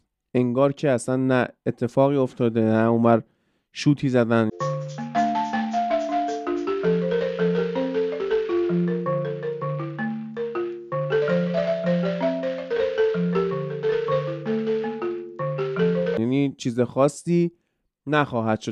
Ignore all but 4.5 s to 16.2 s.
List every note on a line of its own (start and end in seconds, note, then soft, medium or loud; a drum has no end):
4.50 4.79 F4 medium
4.50 4.60 A4 medium
4.50 4.60 C5 medium
4.60 4.98 D3 medium
4.60 shaker medium
4.80 shaker soft
4.89 shaker medium
4.98 5.53 A#3 medium
4.98 shaker soft
5.15 5.52 A3 medium
5.15 5.72 D4 medium
5.15 5.35 F5 medium
5.15 shaker medium
5.35 5.52 A5 medium
5.35 shaker soft
5.44 shaker soft
5.53 5.90 A3 medium
5.53 5.72 G5 medium
5.71 5.92 F5 medium
5.71 shaker medium
5.90 6.08 D4 medium
5.90 6.08 E5 medium
6.00 shaker soft
6.09 6.46 D4 medium
6.09 6.28 F5 medium
6.09 shaker soft
6.28 6.83 A4 medium
6.28 shaker medium
6.47 7.02 D4 medium
6.47 6.83 F4 medium
6.57 shaker soft
6.67 6.85 G4 medium
6.83 7.20 F3 medium
6.83 7.12 A4 medium
7.02 7.57 C5 medium
7.11 7.20 A#4 medium
7.21 7.38 C5 medium
7.21 7.76 D5 medium
7.39 7.76 F3 medium
7.39 7.58 A4 medium
7.55 8.13 G4 medium
7.55 7.75 A#4 medium
7.75 8.13 C4 medium
7.75 7.84 C5 medium
7.94 8.23 A4 medium
8.12 8.68 D5 medium
8.20 8.31 G4 medium
8.31 8.68 A4 medium
8.31 8.50 A4 medium
8.49 8.88 F4 medium
8.69 9.06 F3 medium
8.88 9.25 A#4 medium
9.06 9.43 D3 medium
9.25 9.80 A4 medium
9.43 9.99 A#4 medium
9.61 9.99 D3 medium
9.79 10.36 E4 medium
9.99 10.36 A3 medium
10.37 10.92 A#4 medium
10.55 10.92 F4 medium
10.92 11.29 D3 medium
11.10 11.48 G4 medium
11.10 11.23 A4 medium
11.22 11.29 D5 medium
11.28 11.66 F3 medium
11.28 11.53 C5 loud
11.47 12.03 C5 medium
11.54 11.61 D5 medium
11.54 11.57 E5 medium
11.65 12.22 D5 medium
11.65 11.86 E5 medium
11.84 12.22 F3 medium
11.84 12.03 C5 loud
12.03 12.59 G4 medium
12.03 12.22 D5 medium
12.21 12.59 C4 medium
12.21 12.42 E5 medium
12.43 12.68 C5 medium
12.58 13.15 D5 medium
12.70 12.78 A#4 medium
12.76 13.15 A4 medium
12.76 12.98 C5 medium
12.98 13.36 A4 loud
13.14 13.52 F3 medium
13.33 13.83 G4 medium
13.33 13.71 A#4 medium
13.51 13.89 D3 medium
13.70 14.27 A4 medium
13.83 13.91 A4 medium
13.89 14.45 A#4 medium
13.89 14.10 A#4 medium
14.08 14.46 D3 medium
14.08 14.48 C5 medium
14.27 14.83 E4 medium
14.46 14.83 A3 medium
14.46 14.55 A4 medium
14.67 15.61 A4 medium
14.84 15.39 A#3 medium
15.02 15.39 F4 medium
15.39 15.76 D3 medium
15.58 15.95 G4 medium
15.58 15.77 G4 medium
15.76 16.14 F3 medium
15.76 16.06 A4 medium
15.95 16.17 C5 medium
16.06 16.15 A#4 medium
16.14 16.17 D5 medium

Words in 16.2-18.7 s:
یعنی چیز خاصی نخواهد شد.